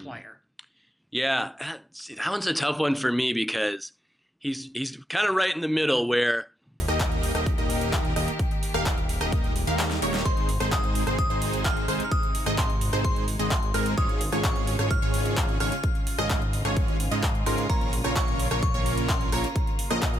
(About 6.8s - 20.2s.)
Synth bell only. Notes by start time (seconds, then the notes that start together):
10.25 C6
10.72 D#6
11.19 D#6
11.65 F6
12.04 F6
12.11 D#6
12.58 C6
13.05 C6
13.51 C6
13.74 F6
13.98 D#6
14.44 C#6
14.91 F6
15.60 F6
17.46 C6
17.70 A#5
18.16 C#6
18.63 C#6
19.09 C6
19.32 A#5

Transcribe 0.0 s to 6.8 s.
player. Yeah, that, see, that one's a tough one for me because he's he's kind of right in the middle where